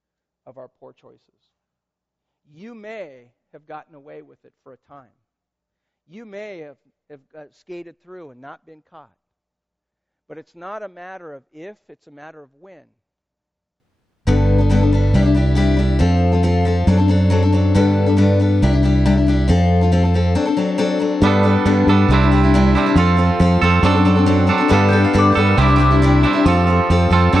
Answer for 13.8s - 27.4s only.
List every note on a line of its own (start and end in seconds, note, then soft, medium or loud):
14.27 15.12 G1 medium
14.27 14.59 G2 medium
14.27 14.59 D3 medium
14.27 14.60 G3 medium
14.27 14.59 B3 medium
14.27 14.58 D4 medium
14.27 14.57 A4 medium
14.58 14.69 G3 soft
14.58 14.70 B3 soft
14.58 14.70 D4 soft
14.58 14.69 A4 soft
14.69 14.81 G2 medium
14.69 14.81 D3 medium
14.69 14.81 G3 medium
14.69 14.81 B3 medium
14.69 14.81 D4 medium
14.69 14.80 A4 medium
14.81 14.91 G3 soft
14.81 14.91 B3 soft
14.81 14.92 D4 soft
14.81 14.92 A4 soft
14.92 15.13 G3 medium
14.92 15.14 B3 medium
14.92 15.14 D4 medium
14.92 15.15 A4 medium
15.14 15.99 C2 medium
15.14 15.25 C3 medium
15.14 15.25 G3 medium
15.14 15.24 D4 medium
15.14 15.23 E4 medium
15.14 15.22 G4 medium
15.23 15.34 D4 soft
15.23 15.35 E4 soft
15.23 15.34 G4 medium
15.35 15.55 G3 medium
15.35 15.55 D4 medium
15.35 15.56 E4 medium
15.35 15.56 G4 medium
15.55 15.78 C3 medium
15.55 15.76 G3 medium
15.55 15.77 D4 medium
15.55 15.78 E4 medium
15.55 15.79 G4 medium
15.77 15.98 G3 medium
15.77 15.99 D4 medium
15.77 16.00 E4 medium
15.77 16.00 G4 medium
15.99 16.86 F2 medium
15.99 16.32 F3 medium
15.99 16.33 C4 medium
15.99 16.32 F4 medium
15.99 16.31 A4 medium
16.32 16.42 C4 soft
16.32 16.43 F4 soft
16.32 16.43 A4 soft
16.43 16.64 F3 medium
16.43 16.65 C4 medium
16.43 16.65 F4 medium
16.43 16.66 A4 medium
16.65 16.87 F3 medium
16.65 16.87 C4 medium
16.65 16.88 F4 medium
16.65 16.88 A4 medium
16.87 17.73 F#2 medium
16.87 16.98 F#3 medium
16.87 16.98 C4 medium
16.87 16.97 D4 medium
16.87 16.96 A4 medium
16.97 17.08 C4 soft
16.97 17.09 D4 soft
16.97 17.09 A4 medium
17.08 17.29 F#3 medium
17.08 17.30 C4 medium
17.08 17.30 D4 medium
17.08 17.31 A4 medium
17.30 17.42 F#3 medium
17.30 17.42 C4 medium
17.30 17.42 D4 medium
17.30 17.41 A4 medium
17.42 17.52 C4 soft
17.42 17.53 D4 soft
17.42 17.53 A4 medium
17.52 17.75 F#3 medium
17.52 17.75 C4 medium
17.52 17.75 D4 medium
17.52 17.75 A4 medium
17.75 18.07 G2 medium
17.75 18.61 G2 medium
17.75 18.08 D3 medium
17.75 18.08 G3 medium
17.75 18.07 B3 medium
17.75 18.06 D4 medium
17.75 18.05 A4 medium
18.06 18.17 G3 soft
18.06 18.17 B3 soft
18.06 18.17 D4 soft
18.06 18.17 A4 medium
18.17 18.39 G2 medium
18.17 18.40 D3 medium
18.17 18.38 G3 medium
18.17 18.39 B3 medium
18.17 18.40 D4 medium
18.17 18.40 A4 medium
18.40 18.62 G3 medium
18.40 18.62 B3 medium
18.40 18.62 D4 medium
18.40 18.63 A4 medium
18.62 19.48 C2 medium
18.62 18.73 C3 medium
18.62 18.73 G3 medium
18.62 18.73 D4 medium
18.62 18.73 E4 medium
18.62 18.72 G4 medium
18.73 18.83 D4 soft
18.73 18.83 E4 soft
18.73 18.84 G4 medium
18.83 19.04 G3 medium
18.83 19.04 D4 medium
18.83 19.05 E4 medium
18.83 19.06 G4 medium
19.05 19.17 C3 medium
19.05 19.17 G3 medium
19.05 19.17 D4 medium
19.05 19.16 E4 medium
19.05 19.14 G4 medium
19.15 19.27 D4 soft
19.15 19.28 E4 soft
19.15 19.27 G4 soft
19.27 19.47 G3 soft
19.27 19.48 D4 medium
19.27 19.49 E4 medium
19.27 19.49 G4 medium
19.48 20.35 F2 medium
19.48 19.81 F3 medium
19.48 19.82 C4 medium
19.48 19.81 F4 medium
19.48 19.80 A4 medium
19.81 19.91 C4 soft
19.81 19.91 F4 soft
19.81 19.92 A4 soft
19.92 20.03 F3 medium
19.92 20.04 C4 medium
19.92 20.03 F4 medium
19.92 20.02 A4 medium
20.03 20.14 C4 soft
20.03 20.14 F4 soft
20.03 20.14 A4 soft
20.14 20.35 F3 medium
20.14 20.34 C4 medium
20.14 20.35 F4 medium
20.14 20.35 A4 medium
20.35 20.47 F#3 medium
20.35 20.47 C4 medium
20.35 20.46 D4 medium
20.35 20.44 A4 medium
20.45 20.56 C4 soft
20.45 20.57 D4 soft
20.45 20.57 A4 medium
20.57 20.77 F#3 medium
20.57 20.77 C4 medium
20.57 20.78 D4 medium
20.57 20.78 A4 medium
20.78 20.98 F#3 medium
20.78 20.99 C4 medium
20.78 21.00 D4 medium
20.78 21.00 A4 medium
21.00 21.22 F#3 medium
21.00 21.22 C4 medium
21.00 21.22 D4 medium
21.00 21.22 A4 medium
21.21 21.44 G2 medium
21.21 21.55 G2 medium
21.21 21.44 D3 medium
21.21 21.42 G3 medium
21.21 21.43 B3 medium
21.21 21.43 D4 medium
21.21 21.44 A4 medium
21.27 21.88 A4 medium
21.43 21.65 G3 medium
21.43 21.65 B3 medium
21.43 21.65 D4 medium
21.43 21.66 A4 medium
21.65 21.88 G2 medium
21.65 21.83 G2 medium
21.65 21.88 D3 medium
21.65 21.87 G3 medium
21.65 21.88 B3 medium
21.65 21.89 D4 medium
21.65 21.89 A4 medium
21.87 22.04 G2 medium
21.87 22.09 G3 medium
21.87 22.10 B3 medium
21.87 22.09 D4 medium
21.87 22.11 A4 medium
21.92 22.11 G3 medium
22.08 22.75 C2 medium
22.08 22.21 C3 medium
22.08 22.22 G3 medium
22.08 22.22 D4 medium
22.08 22.22 E4 medium
22.08 22.20 G4 medium
22.13 22.76 C4 medium
22.21 22.31 D4 soft
22.21 22.32 E4 soft
22.21 22.32 G4 soft
22.32 22.43 G3 medium
22.32 22.43 D4 medium
22.32 22.43 E4 medium
22.32 22.42 G4 medium
22.43 22.54 D4 soft
22.43 22.54 E4 medium
22.43 22.54 G4 medium
22.54 22.76 C3 medium
22.54 22.74 G3 medium
22.54 22.75 D4 medium
22.54 22.76 E4 medium
22.54 22.77 G4 medium
22.75 22.98 C3 medium
22.75 22.86 G3 medium
22.75 22.96 C4 medium
22.75 22.87 D4 medium
22.75 22.86 E4 medium
22.75 22.85 G4 medium
22.86 22.97 D4 soft
22.86 22.97 E4 medium
22.86 22.97 G4 medium
22.95 23.29 F2 medium
22.95 23.16 F3 medium
22.95 23.17 C4 medium
22.95 23.18 F4 medium
22.95 23.19 A4 medium
23.17 23.38 F3 medium
23.17 23.39 C4 medium
23.17 23.40 F4 medium
23.17 23.41 A4 medium
23.40 23.57 F2 loud
23.40 23.60 F3 medium
23.40 23.62 C4 medium
23.40 23.62 F4 medium
23.40 23.63 A4 medium
23.62 23.79 F2 medium
23.62 23.83 F3 medium
23.62 23.82 C4 medium
23.62 23.84 F4 medium
23.62 23.84 A4 medium
23.83 24.49 F#2 loud
23.83 23.95 F#3 medium
23.83 23.95 C4 medium
23.83 23.95 D4 medium
23.83 23.93 A4 medium
23.95 24.05 C4 soft
23.95 24.06 D4 soft
23.95 24.06 A4 soft
24.05 24.17 F#3 medium
24.05 24.17 C4 medium
24.05 24.16 D4 medium
24.05 24.14 A4 medium
24.16 24.26 C4 soft
24.16 24.26 D4 soft
24.16 24.27 A4 soft
24.26 24.46 F#3 medium
24.26 24.46 C4 medium
24.26 24.47 D4 medium
24.26 24.48 A4 medium
24.47 24.59 F#3 medium
24.47 24.60 C4 medium
24.47 24.58 D4 medium
24.47 24.57 A4 medium
24.52 24.70 F#3 medium
24.58 24.70 C4 medium
24.58 24.69 D4 medium
24.58 24.69 A4 medium
24.68 24.92 G2 medium
24.68 25.04 G2 medium
24.68 24.92 D3 medium
24.68 24.89 G3 medium
24.68 24.90 B3 medium
24.68 24.91 D4 medium
24.68 24.92 A4 loud
24.73 24.87 F5 medium
24.89 25.13 G3 medium
24.89 25.13 B3 medium
24.89 25.14 D4 medium
24.89 25.02 G5 medium
24.93 25.14 A4 medium
25.04 25.17 F5 medium
25.13 25.36 G2 medium
25.13 25.31 G2 loud
25.13 25.37 D3 medium
25.13 25.33 G3 medium
25.13 25.34 B3 medium
25.13 25.35 D4 medium
25.13 25.36 A4 medium
25.18 25.31 D5 medium
25.32 25.57 G3 medium
25.32 25.58 B3 medium
25.32 25.45 G4 medium
25.37 25.53 G2 medium
25.37 25.57 G3 medium
25.37 25.57 D4 medium
25.37 25.58 A4 medium
25.47 25.60 A#4 medium
25.57 26.24 C2 loud
25.57 25.69 C3 medium
25.57 25.70 G3 medium
25.57 26.23 C4 medium
25.57 25.69 D4 medium
25.57 25.68 E4 medium
25.57 25.67 G4 medium
25.61 25.74 G4 medium
25.68 25.78 D4 soft
25.68 25.79 E4 soft
25.68 25.80 G4 medium
25.76 25.91 G3 medium
25.76 25.91 D4 medium
25.76 27.02 G4 medium
25.80 25.90 E4 medium
25.80 25.90 G4 medium
25.91 26.02 D4 soft
25.91 26.02 E4 medium
25.91 26.02 G4 medium
26.02 26.24 C3 medium
26.02 26.22 G3 medium
26.02 26.23 D4 medium
26.02 26.24 E4 medium
26.02 26.24 G4 loud
26.23 26.35 G3 medium
26.23 26.45 C4 medium
26.23 26.35 D4 medium
26.23 26.34 E4 medium
26.23 26.32 G4 medium
26.27 26.46 C3 medium
26.33 26.46 D4 soft
26.33 26.46 E4 medium
26.33 26.45 G4 medium
26.46 26.79 F2 loud
26.46 26.66 F3 medium
26.46 26.67 C4 medium
26.46 26.68 F4 medium
26.46 26.69 A4 medium
26.67 26.89 F3 medium
26.67 26.90 C4 medium
26.67 26.90 F4 medium
26.67 26.91 A4 medium
26.90 27.06 F2 loud
26.90 27.09 F3 medium
26.90 27.10 C4 medium
26.90 27.11 F4 medium
26.90 27.12 A4 medium
27.10 27.28 F2 medium
27.10 27.32 F3 medium
27.10 27.32 C4 medium
27.10 27.33 F4 medium
27.10 27.33 A4 medium
27.16 27.33 F3 medium
27.33 27.40 F#2 loud
27.33 27.40 F#3 medium
27.33 27.40 C4 medium
27.33 27.40 D4 medium
27.33 27.40 A4 medium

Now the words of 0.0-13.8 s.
of our poor choices. You may have gotten away with it for a time. You may have, have uh, skated through and not been caught. But it's not a matter of if, it's a matter of when.